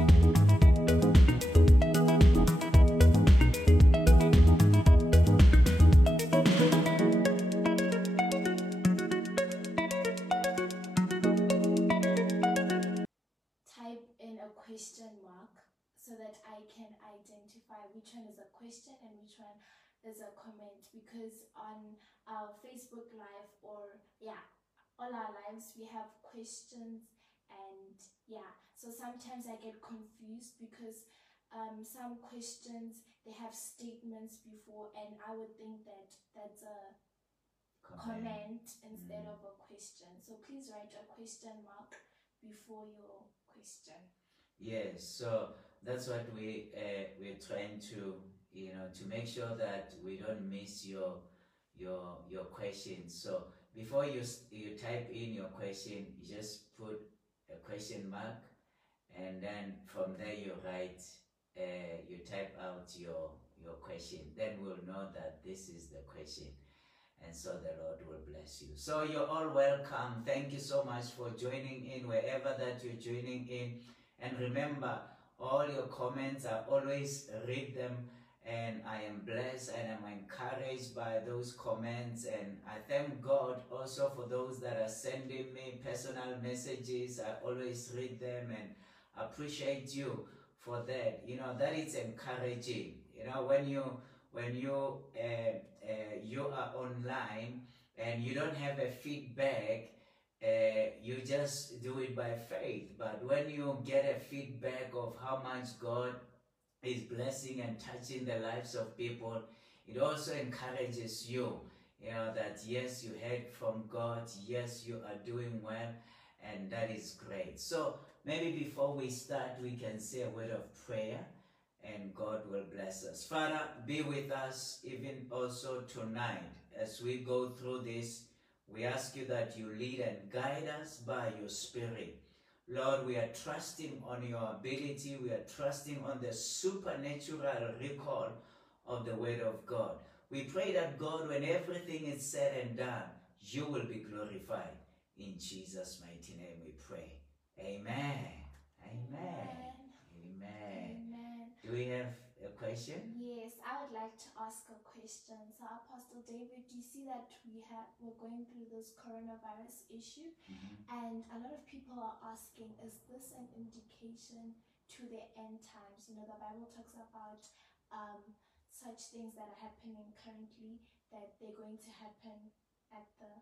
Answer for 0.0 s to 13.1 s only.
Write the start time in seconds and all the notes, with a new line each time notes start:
Already playing: E3 B3 G#4
0.09 E2, kick, snare, closed hi-hat, shaker
0.22 E3 B3 D#4 G#4, closed hi-hat, shaker
0.35 G#2 E3, open hi-hat, shaker
0.49 E4, closed hi-hat, shaker
0.61 E2 E3 B3 E4 G#4 D#5, kick, closed hi-hat, shaker
0.76 closed hi-hat
0.88 E2 B4, open hi-hat, shaker
1.02 G#2 E3 B3 D#4 G#4, closed hi-hat, shaker
1.15 kick, snare, closed hi-hat, shaker
1.28 B1 D#4, closed hi-hat, shaker
1.41 E2 B4, open hi-hat, shaker
1.55 E2 E3 B3 D#4 G#4, closed hi-hat, shaker
1.68 kick, closed hi-hat, shaker
1.82 E5, closed hi-hat
1.94 E3 B3 G#4 B4, open hi-hat, shaker
2.08 E4, closed hi-hat, shaker
2.21 kick, snare, closed hi-hat, shaker
2.34 E1 E3 B3 D#4 G#4, closed hi-hat, shaker
2.48 E3, open hi-hat, shaker
2.61 E4, closed hi-hat, shaker
2.73 E2 E3 B3 E4 G#4 D#5, kick, closed hi-hat, shaker
2.88 closed hi-hat
3.00 E2 B4, open hi-hat, shaker
3.14 G#2 E3 B3 D#4 G#4, closed hi-hat, shaker
3.27 kick, snare, closed hi-hat, shaker
3.41 B1 D#4, closed hi-hat, shaker
3.53 E2 B4, open hi-hat, shaker
3.67 E2 E3 B3 D#4 G#4, closed hi-hat, shaker
3.80 kick, closed hi-hat, shaker
3.94 E5, closed hi-hat
4.06 B1 E3 B3 G#4 B4, open hi-hat, shaker
4.20 E2 E4, closed hi-hat, shaker
4.33 E2, kick, snare, closed hi-hat, shaker
4.47 E3 B3 D#4 G#4, closed hi-hat, shaker
4.60 G#2 E3, open hi-hat, shaker
4.74 E4, closed hi-hat, shaker
4.86 E2 E3 B3 E4 G#4 D#5, kick, closed hi-hat, shaker
5.00 closed hi-hat
5.13 E2 B4, open hi-hat, shaker
5.26 G#2 E3 B3 D#4 G#4, closed hi-hat, shaker
5.39 kick, snare, closed hi-hat, shaker
5.53 B1 D#4, closed hi-hat, shaker
5.66 E2 B4, snare, open hi-hat, shaker
5.79 E2 E3 B3 D#4 G#4, closed hi-hat, shaker
5.93 kick, closed hi-hat, shaker
6.06 E5, closed hi-hat, shaker
6.19 A#4, open hi-hat, shaker
6.32 E3 B3 D#4 E4 C#5, closed hi-hat, shaker
6.46 snare, closed hi-hat, shaker
6.59 E3 B3 D#4 B4, closed hi-hat, shaker
6.72 E3 B3 D#4 E4 G#4, open hi-hat, shaker
6.86 E4, closed hi-hat, shaker
6.98 F#3 A#3 E4 F#4 G#4 D#5, closed hi-hat
7.12 closed hi-hat
7.25 C#5, closed hi-hat
7.39 closed hi-hat
7.52 closed hi-hat
7.66 E4, closed hi-hat
7.78 C#5, closed hi-hat
7.92 A#4, closed hi-hat
8.05 closed hi-hat
8.19 F#5, closed hi-hat
8.32 C#5, closed hi-hat
8.45 F#4, closed hi-hat
8.58 closed hi-hat
8.72 closed hi-hat
8.85 F#3, closed hi-hat
8.98 F#4, closed hi-hat
9.11 F#4, closed hi-hat
9.25 closed hi-hat
9.38 C#5, closed hi-hat
9.52 closed hi-hat
9.65 closed hi-hat
9.78 E4, closed hi-hat
9.91 C#5, closed hi-hat
10.05 A#4, closed hi-hat
10.17 closed hi-hat
10.31 F#5, closed hi-hat
10.44 C#5, closed hi-hat
10.58 F#4, closed hi-hat
10.71 closed hi-hat
10.84 closed hi-hat
10.97 F#3, closed hi-hat
11.11 F#4, closed hi-hat
11.23 F#3 A#3 E4 F#4 G#4 D#5, closed hi-hat
11.37 closed hi-hat
11.50 C#5, closed hi-hat
11.64 closed hi-hat
11.77 closed hi-hat
11.90 E4, closed hi-hat
12.03 C#5, closed hi-hat
12.17 A#4, closed hi-hat
12.30 closed hi-hat
12.43 F#5, closed hi-hat
12.56 C#5, closed hi-hat
12.70 F#4, closed hi-hat
12.83 closed hi-hat
12.97 closed hi-hat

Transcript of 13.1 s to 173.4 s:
type in a question mark so that I can identify which one is a question and which one is a comment. Because on our Facebook Live or, yeah, all our lives, we have questions and, yeah, so sometimes I get confused because um, some questions they have statements before, and I would think that that's a comment instead Mm. of a question. So please write a question mark before your question. Yes, so that's what we uh, we're trying to you know to make sure that we don't miss your your your question. So before you you type in your question, you just put a question mark, and then from there you write uh, you type out your your question. Then we'll know that this is the question. And so the Lord will bless you. So you're all welcome. Thank you so much for joining in wherever that you're joining in. And remember, all your comments, I always read them and I am blessed and I'm encouraged by those comments. And I thank God also for those that are sending me personal messages. I always read them and appreciate you for that. You know, that is encouraging. You know, when you when you uh, uh, you are online and you don't have a feedback uh, you just do it by faith. But when you get a feedback of how much God is blessing and touching the lives of people, it also encourages you. You know that yes, you heard from God. Yes, you are doing well, and that is great. So maybe before we start, we can say a word of prayer, and God will bless us. Father, be with us even also tonight as we go through this. We ask you that you lead and guide us by your Spirit. Lord, we are trusting on your ability. We are trusting on the supernatural recall of the Word of God. We pray that God, when everything is said and done, you will be glorified. In Jesus' mighty name we pray. Amen. Amen. Amen. Amen. Do we have a question? Yes, I would like to ask a question. So, Apostle David, do you see that we have we're going through this coronavirus issue, and a lot of people are asking, is this an indication to the end times? You know, the Bible talks about um, such things that are happening currently that they're going to happen at the